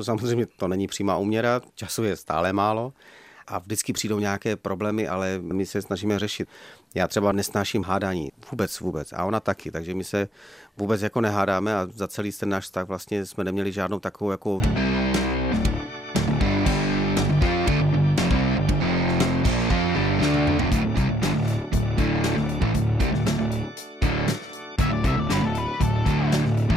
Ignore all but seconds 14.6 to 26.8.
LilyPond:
<<
  \new Staff \with { instrumentName = "Lead electric guitar" } { \time 4/4 \key d \mixolydian \tempo 4 = 118 r1 | r1 | r1 | r1 |
r1 | e''16 d''16 e''16 d''16 b'16 a'16 b'8 a'4 r4 | }
  \new Staff \with { instrumentName = "Tonewheel organ" } { \time 4/4 \key d \mixolydian <d' fis' a' fis''>16 <c' g' c''>4. <a d' fis' d''>2~ <a d' fis' d''>16 | <d' g' d''>1~ | <d' g' d''>16 <c' f' c''>4~ <c' f' c''>16 <d' g' d''>2~ <d' g' d''>8 | <a d' fis' d''>1~ |
<a d' fis' d''>1 | <a d' fis' d''>1 | }
  \new Staff \with { instrumentName = "Overdriven electric guitar" } { \clef bass \time 4/4 \key d \mixolydian <d, a,>16 <c g c'>4. <d, a,>8 r8. <d, a,>16 <d, a,>16 <g, d g>8 | <g, d g>4 <g, d>16 <g, d>16 <f c' f'>8 <d a>16 <g, d>16 <g, d>8 <f, c>16 <c g c'>8 <g, d>16 | <g, d>16 <f, c f>4~ <f, c f>16 <bes, f bes>8 <f c' f'>8 <g, d g>8 <d a d'>8. <f, c>16 | <d, a,>16 <d, a,>16 <c g>16 <d, a,>16 <g, d>16 <d, a,>8 r16 <d, a,>8 <d, a, d>8. <d, a,>8 <a, e>16 |
<d, a,>8 <c g>16 <d, a,>16 <d, a,>16 <d, a,>8 r8. <d, a, d>8 r4 | <d, a,>16 <d, a,>16 <c g>16 <d, a,>16 <g, d>16 <d, a,>8 r16 <d, a,>8 <d, a, d>8. <d, a,>8 <a, e>16 | }
  \new Staff \with { instrumentName = "Overdriven electric guitar" } { \clef bass \time 4/4 \key d \mixolydian <d, a,>16 <c g c'>4. <d, a,>8 r8. <d, a,>16 <d, a,>16 <g, d g>8 | <g, d g>4 <g, d>16 <g, d>16 <f c' f'>8 <d a>16 <g, d>16 <g, d>8 <f, c>16 <c g c'>8 <g, d>16 | <g, d>16 <f, c f>4~ <f, c f>16 <bes, f bes>8 <f c' f'>8 <g, d g>8 <d a d'>8. <f, c>16 | <d, a,>16 <d, a,>16 <c g>16 <d, a,>16 <g, d>16 <d, a,>8 r16 <d, a,>8 <d, a, d>8. <d, a,>8 <a, e>16 |
<d, a,>8 <c g>16 <d, a,>16 <d, a,>16 <d, a,>8 r8. <d, a, d>8 r4 | <d, a,>16 <d, a,>16 <c g>16 <d, a,>16 <g, d>16 <d, a,>8 r16 <d, a,>8 <d, a, d>8. <d, a,>8 <a, e>16 | }
  \new Staff \with { instrumentName = "Picked electric bass" } { \clef bass \time 4/4 \key d \mixolydian d,,16 c,4. d,,8 r8. d,,16 d,,16 g,,8 | g,,4 g,,16 g,,16 f,8 d,16 g,,16 g,,8 f,,16 c,8 g,,16 | g,,16 f,,4~ f,,16 bes,,8 f,8 g,,8 d,8. f,,16 | d,,16 d,,16 c,16 d,,16 g,,16 d,,8 r16 d,,8 d,,8. d,,8 a,,16 |
d,,8 c,16 d,,16 d,,16 d,,8 r8. d,,8 r4 | d,,16 d,,16 c,16 d,,16 g,,16 d,,8 r16 d,,8 d,,8. d,,8 a,,16 | }
  \new DrumStaff \with { instrumentName = "Drums" } \drummode { \time 4/4 <bd rb>4 <rb sn>8. sn16 <bd rb>4 <rb sn>8 bd8 | <cymc bd>4 <rb sn>8 <bd sn>8 <bd rb>4 <rb sn>16 bd8. | <bd rb>8. sn16 <rb sn>8 <cymc bd>16 sn16 bd4 sn16 tommh16 toml16 tomfh16 | <hh bd>8 <hh bd>8 <hh sn>8 hh8 <hh bd>8 <hh bd>8 <hh sn>16 sn16 hh16 bd16 |
<hh bd>8 <hh bd>16 sn16 <hh sn>8 hh8 hh8 <hh bd>8 <hh sn>16 sn16 hh8 | <hh bd>8 <hh bd>8 <hh sn>8 hh8 <hh bd>8 <hh bd>8 <hh sn>16 sn16 hh16 bd16 | }
>>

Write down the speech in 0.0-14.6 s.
Samozřejmě to není přímá úměra, času je stále málo a vždycky přijdou nějaké problémy, ale my se snažíme řešit. Já třeba nesnáším hádání, vůbec, vůbec. A ona taky, takže my se vůbec jako nehádáme a za celý ten náš vztah vlastně jsme neměli žádnou takovou jako